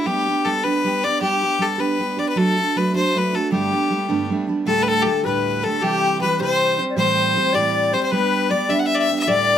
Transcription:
0.06 steel-string acoustic guitar G3 B3 D4 G4, fiddle G4
0.27 steel-string acoustic guitar B3 D4 G4
0.45 steel-string acoustic guitar G3 B3 D4 G4, fiddle A4
0.63 steel-string acoustic guitar G3 B3 D4 G4, fiddle B4
0.84 steel-string acoustic guitar G3 B3 D4 G4
1.04 steel-string acoustic guitar B3 D4 G4, fiddle D5
1.21 steel-string acoustic guitar G3 B3 D4 G4, fiddle G4
1.42 steel-string acoustic guitar B3 D4 G4
1.59 steel-string acoustic guitar G3 B3 D4 G4, fiddle A4
1.78 steel-string acoustic guitar G3 B3 D4 G4, fiddle B4
1.99 steel-string acoustic guitar G3 B3 D4 G4
2.17 steel-string acoustic guitar B3 D4 G4, fiddle D5
2.29 fiddle B4
2.36 steel-string acoustic guitar F#3 A3 D4 F#4, fiddle A4
2.58 steel-string acoustic guitar A3 D4 F#4
2.76 steel-string acoustic guitar F#3 A3 D4 F#4, fiddle B4
2.93 steel-string acoustic guitar F#3 A3 D4 F#4, fiddle C5
3.14 steel-string acoustic guitar F#3 A3 D4 F#4, fiddle B4
3.33 steel-string acoustic guitar A3 D4 F#4, fiddle A4
3.51 steel-string acoustic guitar G2 D3 G3 A3 B3 D4, fiddle G4
3.72 steel-string acoustic guitar G3 A3 B3 D4
3.90 steel-string acoustic guitar G3 A3 B3 D4
4.09 steel-string acoustic guitar G2 D3 G3 A3 B3 D4
4.30 steel-string acoustic guitar G3 A3 B3 D4
4.47 steel-string acoustic guitar G3 A3 B3 D4
4.65 steel-string acoustic guitar D2 A2 D3 G3 A3 G4, flute A4, fiddle A4
4.83 fiddle B4
4.88 fiddle A4, flute A4
5.02 steel-string acoustic guitar D3 G3, fiddle G4
5.07 steel-string acoustic guitar A3 G4, fiddle A4
5.23 steel-string acoustic guitar D2 A2 D3 G3 A3 G4, flute B4, fiddle B4
5.63 steel-string acoustic guitar D3 G3 A3 G4, flute A4, fiddle A4
5.81 steel-string acoustic guitar C3 E3 G3 C4 G4, flute G4, fiddle G4
6.20 steel-string acoustic guitar E3 G3 C4 G4, flute B4, fiddle B4
6.40 steel-string acoustic guitar C3 E3 G3 C4 G4, flute C5, fiddle C5
6.78 steel-string acoustic guitar G3 C4 G4
6.90 flute D5
6.96 steel-string acoustic guitar A2 E3 G3 C4 G4, flute C5, fiddle C5
7.35 steel-string acoustic guitar E3 G3 C4 G4
7.53 steel-string acoustic guitar A2 E3 G3 C4 G4, flute D5, fiddle D5
7.92 steel-string acoustic guitar G3 C4 G4, flute C5, fiddle C5
8.03 fiddle C5
8.11 steel-string acoustic guitar G3 B3 D4 G4, flute B4, fiddle B4
8.50 steel-string acoustic guitar G3 B3 D4 G4, flute D5, fiddle D5
8.69 steel-string acoustic guitar G3 B3 D4 G4, fiddle E5, flute E5
8.79 fiddle F#5
8.85 flute E5, fiddle E5
8.95 fiddle D5, flute E5
9.01 fiddle E5
9.09 steel-string acoustic guitar B3 D4 G4
9.19 fiddle E5
9.27 steel-string acoustic guitar D2 A2 D3 G3 A3 G4, flute D5, fiddle D5

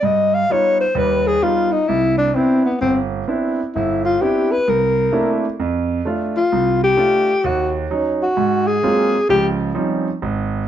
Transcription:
0.03 grand piano G2, alto saxophone D#5
0.34 alto saxophone F5
0.50 grand piano G3 B3 D#4 F4, alto saxophone C#5
0.81 alto saxophone C5
0.95 grand piano D#2 G3, alto saxophone B4
1.27 alto saxophone G#4
1.43 grand piano G3 B3 D#4 F4, alto saxophone F4
1.72 alto saxophone D#4
1.88 grand piano C2, alto saxophone E4
2.18 alto saxophone D4
2.35 grand piano B3 C4 D4 E4, alto saxophone C4
2.65 alto saxophone B3
2.81 grand piano G1, alto saxophone C4
3.28 grand piano B3 C4 D4 E4
3.75 grand piano G1, alto saxophone E4
4.05 alto saxophone F4
4.21 grand piano B3 C4 D4 E4, alto saxophone G4
4.51 alto saxophone B4
4.68 grand piano C2, alto saxophone A#4
5.12 grand piano A3 A#3 C4 D4 E4
5.60 grand piano F2
6.05 grand piano A3 D4 F4
6.36 alto saxophone F4
6.52 grand piano C2
6.84 alto saxophone G4
6.97 grand piano A3 D4 F4
7.44 grand piano D#2, alto saxophone F#4
7.90 grand piano F#3 C#4 D#4
8.23 alto saxophone F#4
8.37 grand piano G#2
8.67 alto saxophone G#4
8.83 grand piano F#3 G#3 A#3 C4 F4
9.29 grand piano C#2 F3, alto saxophone G4
9.75 grand piano F3 G3 C4 C#4 D#4
10.22 grand piano G#1

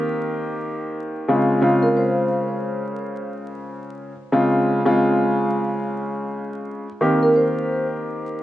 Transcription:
Already playing: upright piano D#3 A#3 C4 G4
1.28 upright piano C#3 G#3 C4 F4
1.62 upright piano C#3 G#3 C4 F4
1.83 vibraphone A#4
1.97 vibraphone C5
4.32 upright piano C#3 G#3 C4 F4
4.85 upright piano C#3 G#3 C4 F4
7.01 upright piano D#3 A#3 C4 G4
7.23 vibraphone A#4
7.36 vibraphone C5

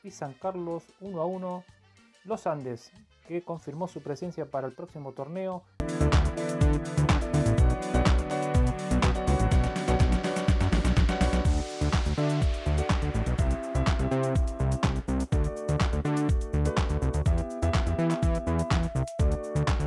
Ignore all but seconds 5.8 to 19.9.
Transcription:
Already playing: analog synth pad D3 E3 B3 E4, grand piano E4 A4 D5
5.89 open hi-hat, shaker
6.01 analog synth bass D2, grand piano E4 A4 D5, closed hi-hat, shaker
6.12 analog synth bass D2, kick, snare, clap, shaker
6.25 closed hi-hat, shaker
6.37 grand piano E4 A4 D5, open hi-hat, shaker
6.49 closed hi-hat, shaker
6.61 analog synth bass D3, kick, shaker
6.73 closed hi-hat, shaker
6.85 open hi-hat, shaker
6.97 analog synth bass D2, closed hi-hat, shaker
7.09 analog synth bass D3, kick, snare, clap, shaker
7.21 grand piano E4 A4 D5, closed hi-hat, shaker
7.33 analog synth bass D2, grand piano E4 A4 D5, open hi-hat, shaker
7.46 analog synth bass A1, closed hi-hat, shaker
7.58 analog synth bass B1, analog synth pad D3 F#3 D4, grand piano D4 F#4 B4 C#5 F#5, kick, shaker
7.70 closed hi-hat, shaker
7.82 open hi-hat, shaker
7.94 analog synth bass B1, grand piano D4 F#4 B4 C#5 F#5, closed hi-hat, shaker
8.06 analog synth bass B1, kick, snare, clap, shaker
8.19 closed hi-hat, shaker
8.30 grand piano D4 F#4 B4 C#5 F#5, clap, open hi-hat, shaker
8.43 closed hi-hat, shaker
8.54 analog synth bass B2, kick, shaker
8.67 closed hi-hat, shaker
8.79 open hi-hat, shaker
8.91 analog synth bass B1, closed hi-hat, shaker
9.03 analog synth bass B2, kick, snare, clap, shaker
9.15 grand piano D4 F#4 B4 C#5 F#5, closed hi-hat, shaker
9.27 analog synth bass C#2, grand piano D4 F#4 B4 C#5 F#5, open hi-hat, shaker
9.40 analog synth bass A1, closed hi-hat, shaker
9.51 analog synth bass B1, grand piano D4 F#4 B4 C#5 F#5, kick, snare, shaker
9.64 snare, closed hi-hat, shaker
9.76 snare, open hi-hat, shaker
9.88 analog synth bass B1, grand piano D4 F#4 B4 C#5 F#5, snare, closed hi-hat, shaker
10.00 analog synth bass B1, kick, snare, clap, shaker
10.12 snare, closed hi-hat, shaker
10.24 grand piano D4 F#4 B4 C#5 F#5, snare, clap, open hi-hat, shaker
10.36 snare, closed hi-hat, shaker
10.48 kick, snare, shaker
10.60 analog synth bass F#2, snare, closed hi-hat, shaker
10.72 analog synth bass A1, snare, open hi-hat, shaker
10.84 analog synth bass B1, snare, closed hi-hat, shaker
10.97 analog synth bass A1, kick, snare, clap, shaker
11.09 grand piano D4 F#4 B4 C#5 F#5, snare, closed hi-hat, shaker
11.21 analog synth bass B1, grand piano D4 F#4 B4 C#5 F#5, snare, open hi-hat, shaker
11.33 analog synth bass B1, snare, closed hi-hat, shaker
11.45 analog synth bass D2, grand piano D4 F#4 A4 F#5, kick, downlifter, shaker
11.57 closed hi-hat, shaker
11.70 shaker
11.81 analog synth bass D2, closed hi-hat, shaker
11.93 kick, snare, clap, shaker
12.06 analog synth bass D2, closed hi-hat, shaker
12.18 analog synth bass D3, grand piano D4 F#4 A4 E5, shaker
12.30 closed hi-hat, shaker
12.42 kick, shaker
12.54 closed hi-hat, shaker
12.66 analog synth bass D2, shaker
12.78 grand piano D4 F#4 A4 F#5, closed hi-hat, shaker
12.89 kick, snare, clap, shaker
13.02 analog synth bass D2, closed hi-hat, shaker
13.15 analog synth bass A1, shaker
13.26 analog synth bass B1, closed hi-hat, shaker
13.38 analog synth bass C2, grand piano C4 E4 G4 E5, kick, shaker
13.51 closed hi-hat, shaker
13.63 shaker
13.75 analog synth bass C2, grand piano C4 E4 G4 E5, closed hi-hat, shaker
13.86 kick, snare, clap, shaker
13.99 analog synth bass C2, grand piano C4 E4 G4 E5, closed hi-hat, shaker
14.11 analog synth bass C3, shaker
14.23 closed hi-hat, shaker
14.35 kick, shaker
14.48 closed hi-hat, shaker
14.59 analog synth bass C2, shaker
14.72 closed hi-hat, shaker
14.83 analog synth bass C2, kick, snare, clap, shaker
14.96 closed hi-hat, shaker
15.08 analog synth bass C2, shaker
15.20 closed hi-hat, shaker
15.32 analog synth bass D2, grand piano A3 D4 F#4 D5, kick, shaker
15.44 closed hi-hat, shaker
15.57 shaker
15.69 analog synth bass D2, closed hi-hat, shaker
15.80 kick, snare, clap, shaker
15.93 analog synth bass D2, closed hi-hat, shaker
16.05 analog synth bass D3, grand piano A3 D4 F#4 D5, shaker
16.17 closed hi-hat, shaker
16.29 kick, shaker
16.41 closed hi-hat, shaker
16.53 analog synth bass D2, shaker
16.65 grand piano A3 D4 F#4 B4, closed hi-hat, shaker
16.77 kick, snare, clap, shaker
16.90 analog synth bass D2, closed hi-hat, shaker
17.02 analog synth bass C2, shaker
17.14 analog synth bass D2, closed hi-hat, shaker
17.26 analog synth bass E2, grand piano B3 E4 G4 E5, kick, shaker
17.38 closed hi-hat, shaker
17.50 shaker
17.62 analog synth bass E2, grand piano B3 E4 G4 E5, closed hi-hat, shaker
17.74 kick, snare, clap, shaker
17.86 analog synth bass E2, grand piano B3 E4 G4 E5, closed hi-hat, shaker
17.98 analog synth bass E3, shaker
18.11 clap, closed hi-hat, shaker
18.23 analog synth bass E3, kick, shaker
18.35 closed hi-hat, shaker
18.47 analog synth bass E2, grand piano B5, shaker
18.59 closed hi-hat, shaker
18.71 analog synth bass E2, kick, snare, clap, shaker
18.83 closed hi-hat, shaker
18.95 analog synth bass C2, shaker
19.08 closed hi-hat, shaker
19.19 analog synth bass D2, grand piano A3 D4 F#4 D5, kick, shaker
19.32 closed hi-hat, shaker
19.44 shaker
19.55 analog synth bass D2, closed hi-hat, shaker
19.67 kick, snare, clap, shaker
19.80 analog synth bass D2, closed hi-hat, shaker

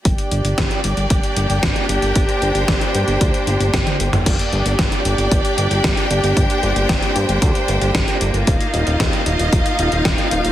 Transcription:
0.05 analog synth bass G1, string section A#3 D4 G4 D5 G5, kick, closed hi-hat
0.18 closed hi-hat
0.31 analog synth bass G1, closed hi-hat
0.45 analog synth bass G1, closed hi-hat
0.58 analog synth bass G1, kick, snare, closed hi-hat
0.71 closed hi-hat
0.84 analog synth bass G1, closed hi-hat
0.97 analog synth bass G1, closed hi-hat
1.10 analog synth bass G1, kick, closed hi-hat
1.24 closed hi-hat
1.37 analog synth bass G1, closed hi-hat
1.50 analog synth bass G1, closed hi-hat
1.63 analog synth bass G1, kick, snare, closed hi-hat
1.76 closed hi-hat
1.89 analog synth bass G1, closed hi-hat
2.02 analog synth bass G1, closed hi-hat
2.15 analog synth bass G1, string section C5, kick, closed hi-hat
2.29 closed hi-hat
2.42 analog synth bass G1, closed hi-hat
2.55 analog synth bass G1, closed hi-hat
2.68 analog synth bass G1, kick, snare, closed hi-hat
2.81 closed hi-hat
2.95 analog synth bass G2, closed hi-hat
3.08 analog synth bass G1, closed hi-hat
3.21 analog synth bass D2, kick, closed hi-hat
3.34 closed hi-hat
3.47 analog synth bass G1, closed hi-hat
3.60 analog synth bass G1, closed hi-hat
3.74 analog synth bass G1, kick, snare, closed hi-hat, high tom
3.87 closed hi-hat, high tom
4.00 analog synth bass G1, closed hi-hat
4.13 analog synth bass G1, closed hi-hat, mid tom
4.26 analog synth bass G1, string section A#3 D4 G4 D5 G5, kick, closed hi-hat, crash
4.39 closed hi-hat
4.53 analog synth bass G1, closed hi-hat
4.66 analog synth bass G1, closed hi-hat
4.79 analog synth bass G1, kick, snare, closed hi-hat
4.92 closed hi-hat
5.05 analog synth bass G1, closed hi-hat
5.18 analog synth bass G1, closed hi-hat
5.31 analog synth bass G1, kick, closed hi-hat
5.45 closed hi-hat
5.58 analog synth bass G1, closed hi-hat
5.71 analog synth bass G1, closed hi-hat
5.84 analog synth bass G1, kick, snare, closed hi-hat
5.97 closed hi-hat
6.11 analog synth bass G1, closed hi-hat
6.24 analog synth bass G1, closed hi-hat
6.37 analog synth bass G1, string section C5, kick, closed hi-hat
6.50 closed hi-hat
6.63 analog synth bass G1, closed hi-hat
6.76 analog synth bass G1, closed hi-hat
6.89 analog synth bass G1, kick, snare, closed hi-hat
7.03 closed hi-hat
7.16 analog synth bass G2, closed hi-hat
7.29 analog synth bass G1, closed hi-hat
7.42 analog synth bass D2, kick, closed hi-hat
7.55 closed hi-hat
7.68 analog synth bass G1, closed hi-hat
7.81 analog synth bass G1, closed hi-hat
7.95 analog synth bass G1, kick, snare, closed hi-hat
8.08 closed hi-hat
8.21 analog synth bass G1, closed hi-hat
8.34 analog synth bass G1, closed hi-hat
8.47 analog synth bass D#1, string section D#4 F4 D#5 F5, kick, closed hi-hat
8.61 closed hi-hat
8.74 analog synth bass D#1, closed hi-hat
8.87 analog synth bass D#1, closed hi-hat
9.00 analog synth bass D#1, kick, snare, closed hi-hat
9.13 closed hi-hat
9.26 analog synth bass D#1, closed hi-hat
9.39 analog synth bass D#1, closed hi-hat
9.53 analog synth bass D#1, kick, closed hi-hat
9.66 closed hi-hat
9.79 analog synth bass D#1, closed hi-hat
9.92 analog synth bass D#1, closed hi-hat
10.05 analog synth bass D#1, kick, snare, closed hi-hat
10.18 closed hi-hat
10.31 analog synth bass D#1, closed hi-hat
10.45 analog synth bass D#1, closed hi-hat

